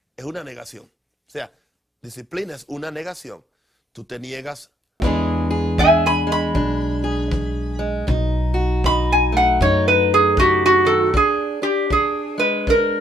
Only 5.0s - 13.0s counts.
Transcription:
5.02 6.51 E2 loud
5.02 5.73 E2 medium
5.02 5.78 E3 medium
5.02 6.26 G#3 medium
5.02 5.79 D4 medium
5.02 kick medium
5.06 5.49 G#4 medium
5.51 7.03 G#4 medium
5.78 6.50 E3 medium
5.78 6.54 D4 medium
5.78 6.04 E5 medium
5.78 6.04 G#5 medium
5.78 kick medium
6.06 6.29 G#5 medium
6.06 6.30 B5 medium
6.27 7.78 G#3 medium
6.32 7.80 B5 medium
6.55 8.04 B1 medium
6.55 7.26 B2 medium
6.55 8.05 D4 medium
6.55 kick medium
7.04 8.05 G#4 medium
7.31 8.02 E3 medium
7.31 kick medium
7.79 8.05 G#3 medium
8.07 9.57 B1 loud
8.07 8.78 B2 medium
8.07 8.84 D#4 medium
8.07 kick medium
8.54 10.08 F#4 medium
8.84 9.55 D#3 medium
8.84 9.61 D#4 medium
8.84 9.10 B5 loud
8.84 kick medium
9.12 9.36 G#5 medium
9.32 11.11 A3 medium
9.37 9.61 F#5 medium
9.60 11.10 F#2 medium
9.60 10.32 F#2 medium
9.60 11.11 D#4 medium
9.60 9.86 C#5 loud
9.60 kick medium
9.88 10.12 B4 medium
10.14 10.38 G#4 medium
10.37 10.85 C#3 medium
10.37 10.64 F#4 medium
10.37 10.86 G4 medium
10.37 kick medium
10.66 11.14 F#4 loud
10.85 11.15 D#3 medium
10.85 11.13 A4 medium
11.14 11.85 E2 medium
11.14 11.61 D4 medium
11.14 11.63 G#4 medium
11.14 kick medium
11.62 11.90 D4 medium
11.62 11.90 G4 medium
11.90 12.62 E3 medium
11.90 12.67 D4 medium
11.90 12.36 G#4 medium
11.90 kick medium
12.38 13.01 G#3 medium
12.38 12.69 B4 medium
12.67 13.01 B2 medium
12.67 13.01 D4 medium
12.67 13.01 A#4 medium
12.67 kick medium

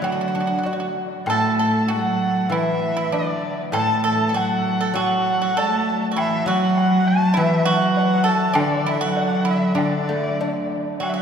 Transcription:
0.00 0.64 D3 medium
0.00 0.91 F#3 medium
0.00 1.89 F#3 medium
0.00 0.10 F#4 medium
0.00 0.95 F#5 medium
0.00 high woodblock soft
0.12 0.19 F#4 soft
0.21 0.27 F#4 medium
0.28 0.34 F#4 soft
0.35 1.59 D4 soft
0.35 0.39 F#4 soft
0.40 0.46 F#4 soft
0.47 0.55 F#4 soft
0.59 0.62 F#4 soft
0.63 0.70 F#4 soft
0.63 1.90 F#4 soft
0.63 low woodblock soft
0.73 0.79 F#4 soft
0.80 0.86 F#4 soft
1.25 3.12 A2 medium
1.25 1.89 A3 medium
1.25 1.57 A5 loud
1.25 high woodblock medium
1.30 1.58 A4 medium
1.59 1.88 A4 medium
1.59 1.92 A5 medium
1.87 2.50 F#3 medium
1.87 2.47 F#4 medium
1.87 2.53 F#5 loud
1.87 high woodblock soft
2.49 3.12 E3 medium
2.49 4.34 E3 medium
2.49 2.95 E4 medium
2.49 3.15 E5 loud
2.49 high woodblock soft
2.97 3.11 E4 medium
3.11 3.58 D3 medium
3.11 3.55 D4 medium
3.11 3.59 D5 medium
3.11 low woodblock soft
3.72 5.55 A2 medium
3.72 4.35 A3 medium
3.72 4.02 A4 medium
3.72 4.03 A5 loud
3.72 high woodblock medium
4.04 4.26 A4 medium
4.04 4.39 A5 loud
4.29 4.34 A4 medium
4.33 4.94 F#3 medium
4.33 4.77 F#4 medium
4.33 4.97 F#5 loud
4.33 high woodblock soft
4.81 4.95 A4 medium
4.94 6.45 F#3 medium
4.94 5.56 F#3 medium
4.94 5.38 F#4 medium
4.94 high woodblock soft
4.98 5.59 F#5 loud
5.42 5.56 F#4 medium
5.54 6.01 A3 medium
5.54 5.99 A4 medium
5.54 6.02 A5 loud
5.54 low woodblock medium
6.11 6.17 F#4 medium
6.16 6.47 E3 medium
6.16 6.44 E4 medium
6.16 6.47 E5 loud
6.16 high woodblock medium
6.45 7.38 F#3 loud
6.45 8.25 F#3 medium
6.45 7.33 F#4 medium
6.45 7.09 F#5 loud
6.77 high woodblock medium
7.07 7.40 A5 loud
7.34 7.67 E3 medium
7.34 9.16 E3 medium
7.34 7.62 E4 medium
7.34 high woodblock medium
7.38 7.69 E5 loud
7.65 8.55 F#3 loud
7.65 8.21 F#4 loud
7.65 8.31 F#5 loud
7.97 low woodblock soft
8.24 8.53 A4 medium
8.29 8.61 A5 loud
8.53 8.85 D3 medium
8.53 9.73 D3 medium
8.53 8.83 D4 medium
8.53 high woodblock medium
8.60 8.90 D5 medium
8.84 9.02 E3 medium
8.84 9.00 E4 medium
8.89 9.07 E5 medium
9.01 9.78 F#3 medium
9.01 9.43 F#4 medium
9.05 9.51 F#5 loud
9.17 low woodblock soft
9.45 9.74 E4 medium
9.50 9.80 E5 medium
9.75 11.21 D3 medium
9.75 10.71 D3 medium
9.75 10.66 D4 medium
9.75 high woodblock medium
9.79 10.72 D5 medium
10.09 11.21 A3 medium
10.41 11.21 D4 medium
10.41 low woodblock soft
11.00 11.21 F#3 medium
11.00 11.12 F#4 medium
11.00 11.11 F#5 medium
11.00 high woodblock medium
11.09 11.19 E5 medium
11.14 11.21 F#4 medium
11.18 11.21 F#5 medium

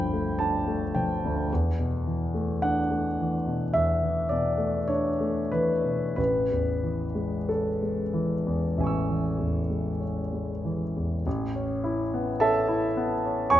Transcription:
0.00 1.46 G1 soft
0.00 1.25 D2 soft
0.00 0.29 F3 soft
0.00 0.39 G5 medium
0.00 1.52 B5 medium
0.13 0.56 A3 soft
0.39 0.84 D4 soft
0.39 0.94 A5 medium
0.68 1.11 A3 soft
0.95 1.39 F3 soft
0.95 1.50 G5 medium
1.25 1.51 D2 soft
1.52 3.70 E2 soft
1.79 2.23 B2 soft
2.07 2.52 E3 soft
2.34 2.79 A3 soft
2.62 3.07 D4 soft
2.62 3.73 F#5 medium
2.91 3.35 A3 soft
3.20 3.63 E3 soft
3.47 3.91 B2 soft
3.73 6.14 E2 soft
3.73 4.30 E5 medium
4.03 4.48 E3 soft
4.29 4.78 B2 soft
4.29 4.89 D5 medium
4.58 5.07 A3 soft
4.88 5.39 D4 soft
4.88 5.51 C#5 medium
5.21 5.71 A3 soft
5.52 6.04 E3 soft
5.52 6.15 B4 medium
5.84 6.18 B2 soft
6.16 8.74 A1 soft
6.16 7.49 B4 medium
6.51 7.04 E2 soft
6.84 7.36 E3 soft
7.15 7.68 G#3 soft
7.49 8.01 C#4 soft
7.49 10.02 A4 soft
7.82 8.33 G#3 soft
8.13 8.65 E3 soft
8.46 8.97 E2 soft
8.78 11.22 A1 soft
8.78 11.22 E5 soft
8.78 11.23 G#5 soft
8.84 11.25 C#6 soft
8.84 11.26 E6 soft
9.09 9.59 E3 soft
9.38 9.89 E2 soft
9.70 10.20 G#3 soft
10.00 10.51 C#4 soft
10.33 10.84 G#3 soft
10.65 11.14 E3 soft
10.96 11.26 E2 soft
11.27 13.48 A1 soft
11.55 12.02 C#4 soft
11.84 12.30 E4 soft
12.14 12.59 B3 soft
12.40 12.86 C#4 soft
12.40 13.47 A4 soft
12.40 13.47 E5 soft
12.40 13.51 A5 medium
12.68 13.13 E4 soft
12.97 13.41 B3 soft
13.25 13.60 C#4 soft
13.50 13.60 E2 soft
13.50 13.60 C#5 medium
13.50 13.60 G#5 soft
13.50 13.60 C#6 medium

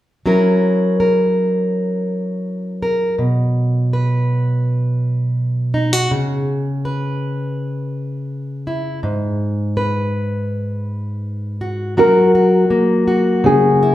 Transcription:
0.26 6.11 F#3 soft
0.26 3.15 C#4 soft
0.26 3.15 E4 soft
0.26 0.99 A#4 soft
1.00 2.81 A#4 soft
2.83 3.15 A#4 soft
3.18 6.07 B2 soft
3.93 6.14 B4 soft
5.74 5.93 D#4 soft
5.93 6.11 F#4 soft
6.11 9.04 C#3 medium
6.85 9.00 B4 soft
8.67 8.99 E4 soft
9.03 11.98 G#2 medium
9.77 11.94 B4 soft
11.61 11.94 F#4 soft
11.97 13.94 F#3 medium
11.97 12.34 F#4 soft
11.97 13.46 A#4 medium
12.35 13.07 F#4 soft
12.70 13.94 A#3 soft
13.08 13.94 F#4 soft
13.44 13.94 C#3 soft
13.44 13.94 G#4 medium
13.83 13.94 E4 soft

